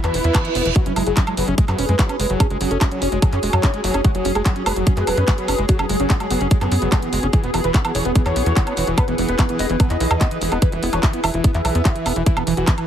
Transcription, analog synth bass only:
0.04 E2
0.14 E1
0.24 E2
0.55 E1
0.65 E1
0.86 F#1
0.96 F#1
1.07 F#1
1.37 F#1
1.48 F#1
1.68 F#2
1.78 E1
1.89 F#2
2.20 F#1
2.30 F#1
2.50 F#1
2.61 F#1
2.71 F#1
3.02 F#1
3.12 F#1
3.33 F#2
3.43 E1
3.53 F#2
3.84 F#1
3.94 F#1
4.15 F#1
4.25 F#1
4.35 F#1
4.66 F#1
4.76 F#1
4.97 F#2
5.07 E1
5.17 F#2
5.48 F#1
5.59 F#1
5.79 F#1
5.89 F#1
6.00 F#1
6.30 F#1
6.41 F#1
6.61 F#2
6.72 F#2
6.82 F#1
7.13 F#1
7.23 F#1
7.44 E1
7.54 E1
7.64 E1
7.95 E1
8.05 E1
8.26 E2
8.36 B1
8.46 E2
8.77 E1
8.87 E1
9.08 E1
9.18 E1
9.28 E1
9.59 E1
9.70 E1
9.90 E2
10.00 B1
10.11 E2
10.41 E1
10.52 E1
10.72 E1
10.83 E1
10.93 E1
11.24 E1
11.34 E1
11.54 E2
11.65 B1
11.75 E2
12.06 E1
12.16 E1
12.37 E1
12.47 E1
12.57 E1

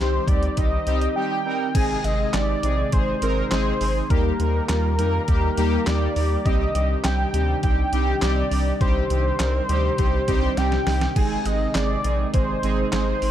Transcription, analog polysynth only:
0.00 G3 C4 D#4 G4
0.28 G3 C4 D#4 G4
0.57 G3 C4 D#4 G4
0.87 G3 C4 D#4 G4
1.16 G3 C4 D#4 G4
1.46 G3 C4 D#4 A#4
1.75 G#3 C4 D#4 G#4
2.04 G#3 C4 D#4 G#4
2.34 G#3 C4 D#4 G4
2.63 G#3 C4 D#4 G#4
2.93 G#3 C4 D#4 G#4
3.22 G#3 C4 D#4 A#4
3.52 G#3 C4 D#4 G#4
3.81 G#3 C4 D#4 G#4
4.10 G3 A#3 D#4 G4
4.40 G3 A#3 D#4 A#4
4.69 G3 A#3 D#4 F4
4.99 G3 A#3 D#4 A#4
5.28 G3 A#3 D#4 G4
5.57 G3 A#3 D#4 G4
5.87 G3 A#3 D#4 G4
6.16 G3 A#3 D#4 G4
6.46 G3 C4 D#4 G4
6.75 G3 C4 D#4 G4
7.05 G3 C4 D#4 G4
7.34 G3 C4 D#4 G4
7.63 G3 C4 D#4 G4
7.93 G3 C4 D#4 G4
8.22 G3 C4 D#4 G4
8.51 G3 C4 D#4 G4
8.81 G3 C4 D#4 G4
9.10 G3 C4 D#4 G4
9.40 G3 C4 D#4 A#4
9.69 G3 C4 D#4 G4
9.98 G3 C4 D#4 G4
10.28 G3 C4 D#4 G4
10.57 G3 C4 D#4 G4
10.87 G3 C4 D#4 G4
11.16 G#3 C4 D#4 G#4
11.46 G#3 C4 D#4 G#4
11.75 G#3 C4 D#4 G#4
12.04 G#3 C4 D#4 G#4
12.34 G#3 C4 D#4 G#4
12.63 G#3 C4 D#4 G#4
12.93 G#3 C4 D#4 G#4
13.22 G#3 C4 D#4 G#4

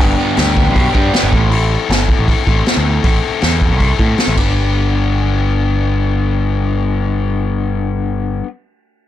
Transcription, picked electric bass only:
0.00 G1
0.38 D2
0.67 B1
0.95 G2
1.23 G1
1.33 A1
1.90 G1
2.19 A1
2.47 A1
2.77 D2
3.05 A1
3.43 E2
3.70 C2
4.00 A2
4.28 A1
4.37 G1

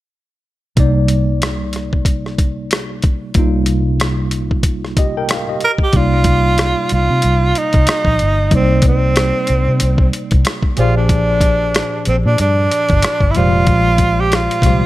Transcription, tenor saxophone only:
5.64 A#4
5.83 G4
5.97 F4
6.93 F4
7.58 D#4
8.55 C4
8.88 C4
10.79 F4
10.97 D4
12.08 C4
12.26 D4
12.41 D4
13.31 E4
13.37 F4
14.21 G4
14.35 F4

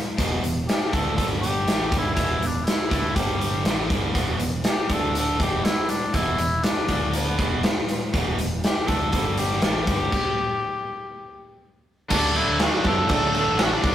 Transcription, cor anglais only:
0.67 G4
0.93 A4
1.17 A4
1.41 G4
1.98 E4
2.13 E4
2.47 D4
2.64 E4
2.98 E4
3.15 G4
4.68 G4
4.93 A4
5.19 A4
5.42 G4
5.64 E4
5.90 D4
6.15 E4
6.64 D4
7.14 B3
8.64 G4
8.87 A4
9.12 A4
9.38 G4
9.63 G4
12.14 D4
12.37 E4
12.63 F#4
12.87 A4
13.14 A4
13.37 A4
13.64 F#4
13.74 D4

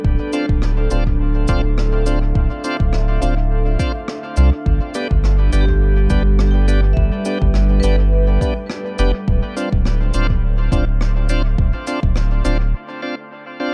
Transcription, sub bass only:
0.04 D1
0.49 D1
0.91 D1
1.49 D1
2.35 D1
2.80 D1
3.22 D1
4.37 C2
4.66 G1
5.11 G1
5.52 G1
6.10 G1
6.97 G1
7.41 G1
7.83 G1
8.99 F1
9.28 D1
9.72 D1
10.14 D1
10.72 D1
11.58 D1
12.03 D1
12.45 D1

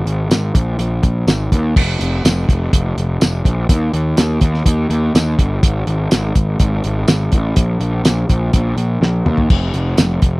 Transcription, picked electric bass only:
0.06 G#1
0.30 G#1
0.55 A#1
0.79 A#1
1.03 A#1
1.27 G#1
1.52 D#2
1.76 F1
2.01 F1
2.25 F1
2.49 F1
2.73 F1
2.98 F1
3.22 F1
3.45 A#1
3.69 D#2
3.93 D#2
4.18 D#2
4.41 D#2
4.66 D#2
4.90 D#2
5.15 D#2
5.39 G1
5.63 G#1
5.87 G#1
6.12 G#1
6.36 G#1
6.60 G#1
6.85 G#1
7.09 G#1
7.33 A1
7.57 A#1
7.80 A#1
8.04 A#1
8.30 A#1
8.54 A#1
8.77 A#1
9.01 A#1
9.26 D#2
9.50 F1
9.74 F1
9.98 F1
10.22 F1

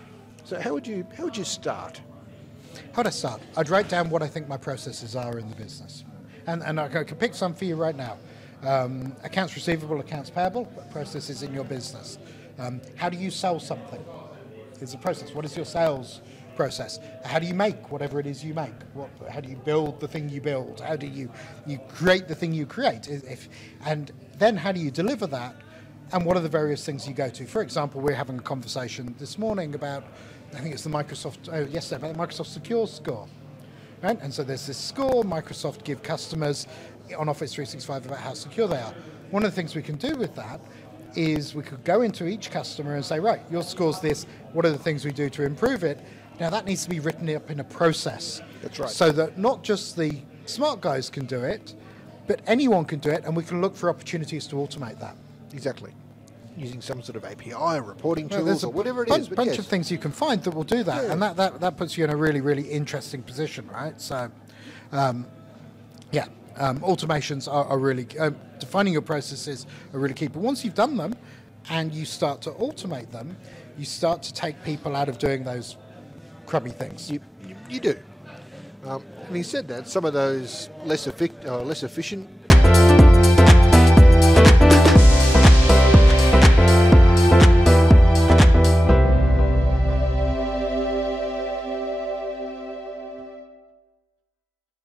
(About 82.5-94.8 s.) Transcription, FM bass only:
Already playing: C2
82.64 F2
82.99 F2
83.38 F2
83.73 E2
83.97 E2
84.36 E2
84.61 E2
84.96 C2
85.35 C2
85.69 C2
85.94 C2
86.33 C2
86.58 F2
86.92 F2
87.31 F2
87.66 E2
87.91 E2
88.30 E2
88.54 E2
88.89 C2

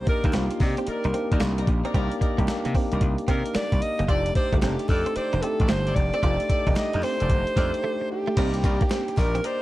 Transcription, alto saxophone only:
0.09 A#4
0.36 F4
0.63 G4
0.89 A#4
3.30 A#4
3.56 D5
3.82 D#5
4.05 D5 D#5
4.36 C5
4.58 F#4 G4
4.89 A4
5.16 C5
5.42 A4
5.69 C5
5.95 D5
6.76 D#5
7.03 C5
8.11 G4
9.19 A#4
9.46 C5

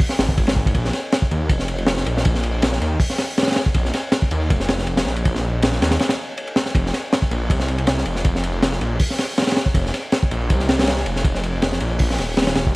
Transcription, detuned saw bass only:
0.19 G#1
0.75 A#1
1.31 D#2
1.49 F1
2.06 A#1
2.81 D#2
3.75 A#1
4.31 D#2
4.50 F1
5.06 A#1
5.81 D#2
6.75 F1
7.31 A#1
7.50 C2
8.06 F1
8.81 A#1
9.74 F1
10.31 A#1
10.50 C2
11.06 F1
11.81 A#1
12.19 D#1
12.56 D#1

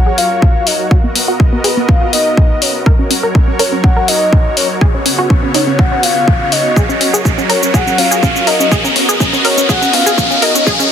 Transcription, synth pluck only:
0.06 G#4
0.91 F#4
1.04 B3
1.15 B3
1.28 F#4
1.40 B3
1.53 B3
1.64 G#4
1.77 B3
1.89 B3
2.01 F#4
2.86 A#4
2.99 C#4
3.11 C#4
3.23 A#4
3.35 C#4
3.48 C#4
3.59 A#4
3.72 C#4
3.84 C#4
3.97 A#4
4.81 G#4
4.94 C#4
5.06 C#4
5.19 F#4
5.30 C#4
5.43 C#4
5.54 D#4
5.67 C#4
5.79 C#4
5.92 C#4
6.76 G#4
6.89 C#4
7.01 C#4
7.14 G#4
7.25 C#4
7.38 C#4
7.49 A#4
7.62 C#4
7.74 G#4
7.87 C#4
7.98 C#4
8.11 G#4
8.23 C#4
8.36 C#4
8.47 A#4
8.60 C#4
8.72 G#4
8.84 C#4
8.96 C#4
9.09 G#4
9.20 C#4
9.33 C#4
9.45 A#4
9.57 C#4
9.69 G#4
9.82 C#4
9.94 C#4
10.06 G#4
10.18 C#4
10.31 C#4
10.42 A#4
10.55 C#4
10.67 G#4
10.80 C#4

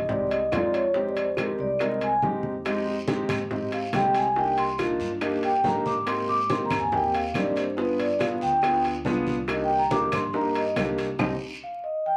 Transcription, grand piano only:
0.09 G#3 C4 D#4 G4
0.52 G#3 C4 D#4 F4
0.95 G#3 C4 D#4 G4
1.38 G#3 C4 D#4 G4
1.80 G#3 C4 D#4 A#4
2.23 G#3 C4 D#4 G4
2.65 G#3 C4 D#4 G4
3.08 G#3 C4 D#4 G4
3.51 G#3 C4 D#4 G4
3.94 G#3 C4 D#4 G4
4.36 A#3 D4 D#4 G4
4.78 A#3 D4 D#4 F4
5.22 A#3 D4 D#4 G4
5.64 A#3 D4 D#4 G4
6.06 A#3 C4 D#4 G4
6.50 A#3 C4 D#4 G4
6.93 A#3 C4 D#4 G4
7.35 A#3 C4 D#4 G4
7.77 B3 D4 F4 G#4
8.19 B3 D4 F4 G#4
8.63 B3 D4 F4 G#4
9.05 B3 D4 F4 G#4
9.48 A#3 D4 D#4 G4
9.91 A#3 D4 D#4 G4
10.34 A#3 D4 D#4 G4
10.77 A#3 D4 D#4 G4
11.19 C4 D#4 G4

